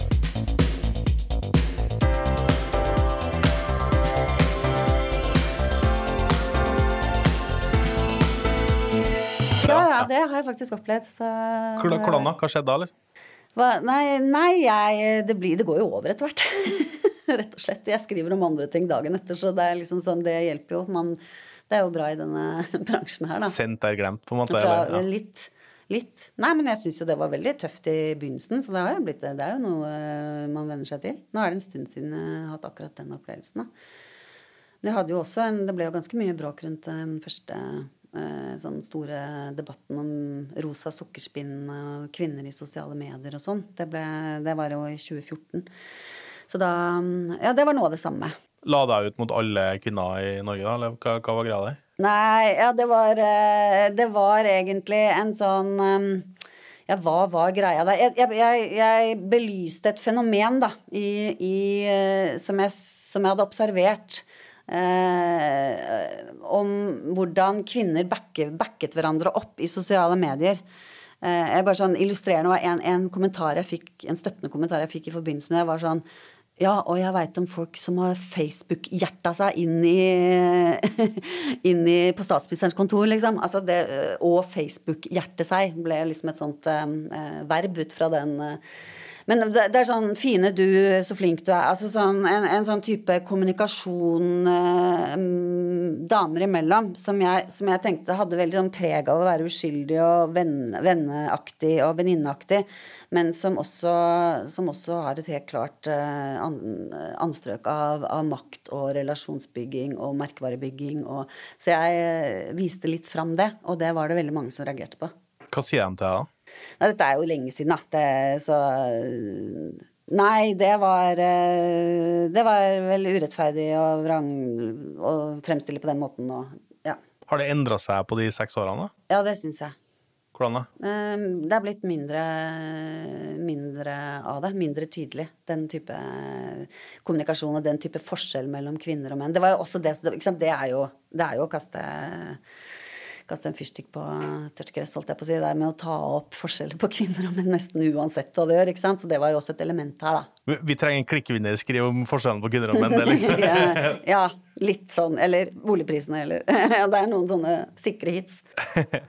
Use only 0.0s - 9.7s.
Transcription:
0.11 kick loud
0.11 closed hi-hat medium
0.23 snare soft
0.23 closed hi-hat medium
0.35 0.44 A1 medium
0.35 closed hi-hat medium
0.47 0.56 A1 medium
0.47 closed hi-hat medium
0.59 kick loud
0.59 snare loud
0.59 closed hi-hat medium
0.70 closed hi-hat medium
0.83 0.92 A1 medium
0.83 closed hi-hat medium
0.95 1.04 A1 medium
0.95 closed hi-hat medium
1.07 kick loud
1.07 closed hi-hat medium
1.18 closed hi-hat medium
1.30 1.40 A1 medium
1.30 closed hi-hat medium
1.42 1.52 G1 medium
1.42 closed hi-hat medium
1.54 kick loud
1.54 snare loud
1.54 closed hi-hat medium
1.66 closed hi-hat medium
1.78 1.87 A1 medium
1.78 closed hi-hat soft
1.90 1.99 A1 medium
1.90 closed hi-hat soft
2.01 2.70 C3 medium
2.01 2.70 C4 medium
2.01 2.70 D4 medium
2.01 2.70 E4 medium
2.01 7.69 G4 medium
2.01 2.70 G4 medium
2.01 5.79 D5 medium
2.01 5.79 E5 medium
2.01 5.79 C6 medium
2.01 kick loud
2.01 closed hi-hat medium
2.14 closed hi-hat medium
2.26 2.35 C2 medium
2.26 closed hi-hat medium
2.37 2.47 C2 medium
2.37 closed hi-hat medium
2.49 kick loud
2.49 snare loud
2.49 clap medium
2.49 closed hi-hat medium
2.61 closed hi-hat medium
2.73 2.83 G1 medium
2.73 3.89 C3 medium
2.73 3.89 C4 medium
2.73 3.89 D4 medium
2.73 3.89 E4 medium
2.73 3.89 G4 loud
2.73 closed hi-hat medium
2.85 2.95 G1 medium
2.85 closed hi-hat medium
2.97 kick loud
2.97 closed hi-hat medium
3.09 closed hi-hat medium
3.21 3.30 E2 medium
3.21 closed hi-hat medium
3.33 3.42 E2 medium
3.33 closed hi-hat medium
3.44 kick loud
3.44 snare loud
3.44 clap medium
3.44 closed hi-hat medium
3.56 closed hi-hat medium
3.68 3.78 C2 medium
3.68 closed hi-hat medium
3.80 3.90 C2 medium
3.80 closed hi-hat soft
3.92 4.61 C3 medium
3.92 4.61 C4 medium
3.92 4.61 D4 medium
3.92 4.61 E4 medium
3.92 4.61 G4 medium
3.92 kick loud
3.92 closed hi-hat medium
4.04 snare soft
4.04 closed hi-hat medium
4.16 4.25 C2 medium
4.16 closed hi-hat medium
4.28 4.37 C2 medium
4.28 closed hi-hat medium
4.40 kick loud
4.40 snare loud
4.40 clap medium
4.40 closed hi-hat medium
4.52 closed hi-hat medium
4.64 4.73 C2 medium
4.64 5.80 C3 medium
4.64 5.80 C4 medium
4.64 5.80 D4 medium
4.64 5.80 E4 medium
4.64 5.80 G4 loud
4.64 closed hi-hat medium
4.75 4.85 C2 medium
4.75 closed hi-hat medium
4.87 kick loud
4.87 closed hi-hat medium
5.00 closed hi-hat medium
5.11 5.21 G1 medium
5.11 closed hi-hat medium
5.23 5.33 G1 medium
5.23 closed hi-hat medium
5.35 kick loud
5.35 snare loud
5.35 clap medium
5.35 closed hi-hat medium
5.47 closed hi-hat medium
5.58 5.68 C2 medium
5.58 closed hi-hat soft
5.71 5.80 C2 medium
5.71 closed hi-hat medium
5.83 6.51 A3 medium
5.83 6.51 C4 medium
5.83 6.51 F4 medium
5.83 6.51 G4 medium
5.83 7.71 C5 medium
5.83 7.71 F5 medium
5.83 7.71 A5 medium
5.83 kick loud
5.83 closed hi-hat loud
5.96 closed hi-hat soft
6.06 6.16 F1 medium
6.06 closed hi-hat medium
6.18 6.28 F1 medium
6.18 closed hi-hat medium
6.30 kick loud
6.30 snare loud
6.30 clap loud
6.30 closed hi-hat medium
6.43 closed hi-hat medium
6.54 6.63 C2 medium
6.54 7.70 A3 medium
6.54 7.70 C4 medium
6.54 7.70 F4 medium
6.54 7.70 G4 loud
6.54 closed hi-hat medium
6.66 6.75 C2 medium
6.66 closed hi-hat medium
6.78 kick loud
6.78 closed hi-hat medium
6.90 closed hi-hat medium
7.02 7.11 A1 medium
7.02 closed hi-hat medium
7.14 7.23 A1 medium
7.14 closed hi-hat medium
7.26 kick loud
7.26 snare loud
7.26 clap medium
7.26 closed hi-hat medium
7.38 closed hi-hat medium
7.49 7.59 F1 medium
7.49 closed hi-hat medium
7.61 7.71 F1 medium
7.61 closed hi-hat medium
7.73 8.42 A2 medium
7.73 8.42 A3 medium
7.73 8.42 B3 medium
7.73 8.42 E4 medium
7.73 8.42 A4 medium
7.73 9.62 A4 medium
7.73 9.62 B4 medium
7.73 9.62 E5 medium
7.73 9.62 B5 medium
7.73 kick loud
7.73 closed hi-hat loud
7.84 snare soft
7.84 closed hi-hat medium
7.97 8.06 A1 medium
7.97 closed hi-hat medium
8.09 8.18 A1 medium
8.09 closed hi-hat medium
8.21 kick loud
8.21 snare loud
8.21 clap loud
8.21 closed hi-hat medium
8.32 closed hi-hat medium
8.45 8.54 A1 medium
8.45 9.16 A2 medium
8.45 9.16 A3 medium
8.45 9.16 B3 medium
8.45 9.16 E4 medium
8.45 9.16 A4 loud
8.45 closed hi-hat medium
8.57 8.66 A1 medium
8.57 closed hi-hat medium
8.68 kick loud
8.68 closed hi-hat loud
8.68 reverse cymbal medium
8.81 closed hi-hat medium
8.91 9.02 A2 medium
8.91 closed hi-hat medium
9.04 9.14 E1 medium
9.04 closed hi-hat medium
9.40 high tom medium
9.51 mid tom medium
9.63 9.68 D3 medium
9.63 9.68 D4 medium
9.63 9.68 E4 medium
9.63 9.68 F#4 medium
9.63 9.68 A4 medium
9.63 9.68 E5 medium
9.63 9.68 F#5 medium
9.63 9.68 D6 medium
9.63 kick loud
9.63 closed hi-hat loud
9.63 crash loud

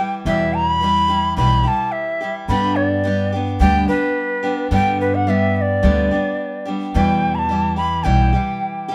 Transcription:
0.00 0.25 E3 soft
0.00 0.26 G3 soft
0.00 0.26 E4 soft
0.00 0.25 G4 soft
0.00 0.12 G5 medium
0.25 1.33 E2 medium
0.25 0.81 E2 medium
0.25 0.82 B2 medium
0.25 0.80 E3 medium
0.25 0.82 G3 medium
0.25 0.82 E4 medium
0.25 0.84 G4 medium
0.25 0.56 E5 medium
0.54 0.67 A#5 medium
0.67 1.37 B5 medium
0.81 1.09 E3 soft
0.81 1.09 G3 medium
0.81 1.09 E4 medium
0.81 1.07 G4 soft
1.08 1.37 E3 soft
1.08 1.37 G3 soft
1.08 1.37 E4 soft
1.08 1.37 G4 soft
1.36 1.64 B1 medium
1.36 1.65 E2 medium
1.36 1.65 B2 medium
1.36 1.65 E3 medium
1.36 1.65 G3 medium
1.36 1.64 E4 medium
1.36 1.62 G4 medium
1.36 1.65 B5 medium
1.63 2.22 E3 soft
1.63 2.23 G3 soft
1.63 2.21 E4 soft
1.63 2.20 G4 soft
1.63 1.69 B5 medium
1.68 1.93 A5 medium
1.92 2.34 E5 medium
2.21 2.50 E3 soft
2.21 2.49 G3 soft
2.21 2.49 E4 soft
2.21 2.49 G4 soft
2.48 3.56 G2 medium
2.48 3.04 G2 medium
2.48 3.05 D3 medium
2.48 3.03 G3 medium
2.48 3.05 B3 medium
2.48 3.05 D4 medium
2.48 3.07 G4 medium
2.48 2.77 B5 medium
2.76 3.33 D5 medium
3.04 3.32 G3 medium
3.04 3.33 B3 medium
3.04 3.33 D4 medium
3.04 3.31 G4 medium
3.32 3.60 G3 soft
3.32 3.61 B3 soft
3.32 3.61 D4 soft
3.32 3.60 G4 soft
3.60 3.86 D2 medium
3.60 3.88 G2 medium
3.60 3.88 D3 medium
3.60 3.88 G3 medium
3.60 3.89 B3 medium
3.60 3.89 D4 medium
3.60 3.87 G4 medium
3.60 3.86 G5 medium
3.88 4.45 B3 soft
3.88 4.42 D4 soft
3.88 4.42 G4 soft
3.88 4.68 B4 medium
3.92 4.46 G3 soft
4.43 4.71 G3 soft
4.43 4.71 B3 soft
4.43 4.71 D4 soft
4.43 4.71 G4 soft
4.71 5.27 G2 medium
4.71 5.79 G2 medium
4.71 5.27 D3 medium
4.71 5.26 G3 medium
4.71 5.28 B3 medium
4.71 5.28 D4 medium
4.71 5.30 G4 medium
4.71 4.98 G5 medium
5.01 5.17 B4 medium
5.15 5.30 F#5 medium
5.27 5.83 G3 soft
5.27 5.83 B3 medium
5.27 5.84 D4 soft
5.27 5.84 G4 soft
5.27 5.57 E5 medium
5.57 5.62 E5 medium
5.61 6.67 D5 medium
5.83 6.10 D2 medium
5.83 6.11 G2 medium
5.83 6.11 D3 medium
5.83 6.11 G3 medium
5.83 6.11 B3 medium
5.83 6.11 D4 medium
5.83 6.10 G4 medium
6.11 6.68 G3 soft
6.11 6.68 B3 soft
6.11 6.65 D4 soft
6.11 6.65 G4 soft
6.65 6.94 G3 soft
6.65 6.95 B3 soft
6.65 6.94 D4 soft
6.65 6.94 G4 soft
6.94 7.50 E2 medium
6.94 8.02 E2 medium
6.94 7.50 B2 medium
6.94 7.48 E3 medium
6.94 7.49 G3 medium
6.94 7.50 E4 medium
6.94 7.51 G4 medium
6.94 7.36 G5 medium
7.35 7.76 A5 medium
7.35 7.40 B5 medium
7.49 7.77 E3 soft
7.49 7.77 G3 soft
7.49 7.76 E4 soft
7.49 7.75 G4 medium
7.76 8.03 E3 soft
7.76 8.04 G3 soft
7.76 8.04 E4 soft
7.76 8.05 G4 soft
7.76 8.05 B5 medium
8.04 8.32 B1 medium
8.04 8.33 E2 medium
8.04 8.33 B2 medium
8.04 8.33 E3 medium
8.04 8.33 G3 medium
8.04 8.33 E4 medium
8.04 8.31 G4 medium
8.04 8.88 G5 medium
8.33 8.91 E3 soft
8.33 8.90 G3 soft
8.33 8.89 E4 soft
8.33 8.87 G4 soft
8.88 8.95 G3 soft
8.88 8.95 E4 soft
8.88 8.95 G4 medium

